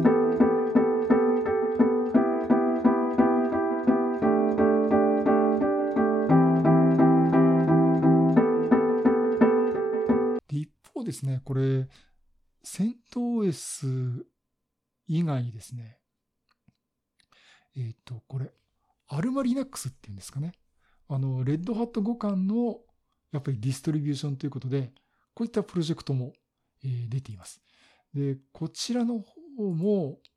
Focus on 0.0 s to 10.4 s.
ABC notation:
X:1
M:6/8
L:1/8
Q:3/8=58
K:G
V:1 name="Felt piano"
[B,GA] [B,GA] [B,GA] [B,GA] [GA] [B,GA] | [B,EG] [B,EG] [B,EG] [B,EG] [EG] [B,EG] | [A,DG] [A,DG] [A,DG] [A,DG] [DG] [A,DG] | [E,CEG] [E,CEG] [E,CEG] [E,CEG] [E,CEG] [E,CEG] |
[B,GA] [B,GA] [B,GA] [B,GA] [GA] [B,GA] |]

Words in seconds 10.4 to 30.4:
で、一方ですね、これ、セント OS 以外にですね、えっ、ー、と、これ、アルマ Linux っていうんですかね。あの、レッドハット互換の、やっぱりディストリビューションということで、こういったプロジェクトも、えー、出ています。で、こちらの方も、